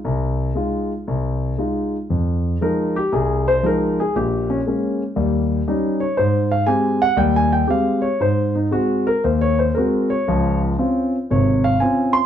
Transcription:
X:1
M:4/4
L:1/8
Q:"Swing" 1/4=117
K:Fm
V:1 name="Grand piano"
z8 | z2 B G A c B A | G D z4 z d | c f a _g (3=g a g f d |
c E _G B (3c d c B d- | d z3 d f a c' |]
V:2 name="Grand piano" clef=bass
C,,2 [A,EF] z C,,2 [A,EF] z | F,,2 [F,A,E] z C,,2 [F,A,E] z | [B,,,B,,]2 [A,B,D] z [E,,G,]2 [G,DE] z | A,,2 [A,CG] z [E,,G,]2 [A,CG] z |
A,,2 [A,C] z E,,2 [A,C_G] z | [D,,F,]2 [CDF] z [A,,,C,]2 [CDF] z |]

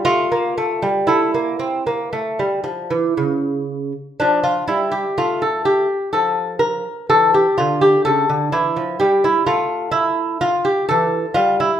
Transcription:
X:1
M:4/4
L:1/16
Q:1/4=62
K:Dm
V:1 name="Lute"
F4 E8- E2 z2 | D F E G F A G2 A2 B2 A G F G | A2 E2 G E F2 E2 F G A2 F E |]
V:2 name="Lute" clef=bass
A, B, A, G, A, B, C B, A, G, F, E, ^C,4 | F,2 G,2 A,4 F,4 E,2 D,2 | ^C, D, E, F, G,2 A,6 E,2 G,2 |]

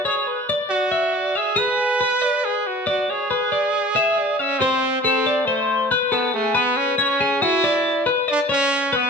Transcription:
X:1
M:7/8
L:1/8
Q:1/4=139
K:A
V:1 name="Clean electric guitar"
c B d2 e d e | G2 B d B2 d | c B d2 e d e | =c2 A d c2 B |
A G B2 c G F | d2 B d c2 B |]
V:2 name="Trumpet"
G2 z F3 G | B4 G F F | G6 C | =C2 C2 A,2 z |
B, A, B, C C2 E- | E2 z D C2 B, |]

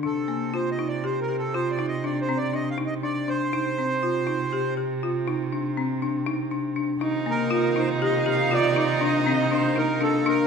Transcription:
X:1
M:7/4
L:1/8
Q:1/4=120
K:Cdor
V:1 name="Accordion"
A2 (3c e d (3c B A (3c d e (3d c d (3e f e d c- | c4- c z8 z | z B2 c e f d d e2 c B A B |]
V:2 name="Marimba"
D B, F E G G F E D C D E D D | E C F E G G F E D C D E D D | E B, F E G G F E D C D E D D |]
V:3 name="Viola"
z12 z2 | z12 z2 | E12- E2 |]
V:4 name="String section"
z12 z2 | z12 z2 | [E,B,F]12- [E,B,F]2 |]
V:5 name="Cello" clef=bass
C,12- C,2 | C,12- C,2 | C,12- C,2 |]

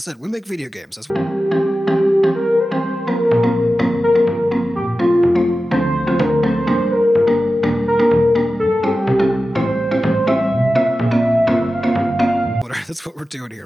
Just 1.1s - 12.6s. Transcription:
X:1
M:4/4
L:1/16
Q:1/4=125
K:Bblyd
V:1 name="Soft synth lead"
G8- G2 B2 c4 | B6 z2 B4 z2 G2 | F4 z2 c4 B2 c4 | B6 z2 B4 z2 A2 |
G4 z2 c4 c2 e4 | e8 f4 f4 |]
V:2 name="Synth pluck"
[E,G,CG]2 z [E,G,CG]2 z [E,G,CG]2 z [E,G,CG]3 z [E,G,CG]2 z | [F,B,CB]2 z [F,B,CB]2 z [F,B,CB]2 z [F,B,CB]2 z [F,B,CB]3 z | [F,A,CA]2 z [F,A,Cc]2 z [F,A,CA]2 z [F,A,CF]2 z [F,A,CA]2 [G,B,DB]2- | [G,B,DB]2 z [G,B,DB]2 z [G,B,DB]2 z [G,B,DB]2 z [G,B,DB]3 z |
[G,CEc]2 z [G,CEA]2 z [G,CEc]2 z [G,CEc]2 z [G,CEc]3 z | [B,CFc]2 z [B,CFd]2 z [B,CFc]2 z [B,CFc]2 z [B,CFd]3 z |]
V:3 name="FM bass" clef=bass
z16 | z2 B,,,4 G,,,4 G,,,4 B,,2 | z2 F,,,4 D,,4 D,,4 G,,,2 | z2 G,,,4 E,,,4 E,,,4 G,,2 |
z2 C,,4 A,,,4 A,,,4 C,2 | z2 B,,,4 G,,,4 G,,,4 B,,2 |]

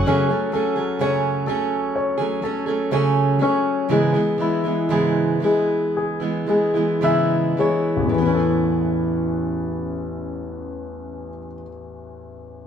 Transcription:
X:1
M:4/4
L:1/16
Q:1/4=57
K:A
V:1 name="Grand piano"
[F,C]2 A2 c2 A2 c2 A2 c2 C2 | G,2 E2 G2 G,2 G2 G,2 [Ee]2 [G,c]2 | [A,,,E,,E,B,CA]16 |]
V:2 name="Steel-string acoustic guitar"
[F,,C,F,A,CG] [F,A,CG] [F,A,CG] [F,A,CG] [F,,C,F,A,CG]2 [F,A,CG]3 [F,A,CG] [F,A,CG] [F,A,CG] [F,,C,F,A,CG]2 [F,A,CG]2 | [G,,C,E,G,B,E] [E,G,B,E] [E,G,B,E] [E,G,B,E] [G,,C,E,G,B,E]2 [E,G,B,E]3 [E,G,B,E] [E,G,B,E] [E,G,B,E] [G,,C,E,G,B,E]2 [E,G,B,E]2 | [A,,E,B,CE]16 |]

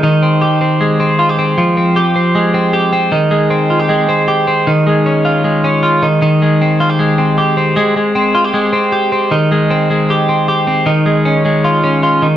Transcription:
X:1
M:4/4
L:1/16
Q:1/4=155
K:Ab
V:1 name="Clean electric guitar"
E,2 C2 G2 C2 A,2 C2 F G C2 | F,2 C2 G2 C2 A,2 C2 G2 C2 | E,2 A,2 C2 F G A,2 C2 G2 C2 | E,2 A,2 D2 F2 A,2 D2 F2 E,2 |
E,2 A,2 C2 F G A,2 C2 G2 C2 | A,2 A,2 C2 F G A,2 C2 G2 C2 | E,2 A,2 C2 A,2 G2 C2 G2 C2 | E,2 A,2 D2 A,2 F2 D2 F2 E,2 |]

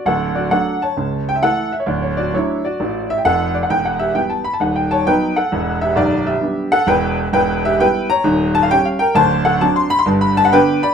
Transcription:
X:1
M:4/4
L:1/16
Q:"Swing" 1/4=132
K:D
V:1 name="Grand piano"
[Af]2 [Fd]2 [Af]2 [ca]4 g e [Af]2 e c | d c [Fd]2 [Ec]2 [Fd]4 e g [Af]2 d f | g f [Ge]2 g a b a f g [ca]2 [Bg]2 [Af]2- | [Af]2 [Ge]2 [Gd]2 [Ge]4 [Af]2 [Bg]2 z2 |
[K:G] [Bg]2 [Ge]2 [Bg]2 [^c_b]4 a =f g f [_Bg]2 | [ca]2 [Af]2 a c' b c' a b a f [Bg]2 [db]2 |]
V:2 name="Grand piano" clef=bass
[D,,,D,,]4 [F,A,D]4 [C,,C,]4 [E,A,E]4 | [D,,,D,,]4 [F,A,D]4 [A,,,A,,]4 [=F,,,=F,,]4 | [E,,,E,,]4 [E,G,B,]4 [^D,,,^D,,]4 [F,B,^D]4 | [E,,,E,,]4 [B,,,,B,,,]4 [G,B,D]4 [E,,,E,,]4 |
[K:G] [E,,,E,,]4 [G,B,E]4 [_E,,,_E,,]4 [G,_DG]4 | [D,,,D,,]4 [F,CD]4 [G,,,G,,]4 [D,B,D]4 |]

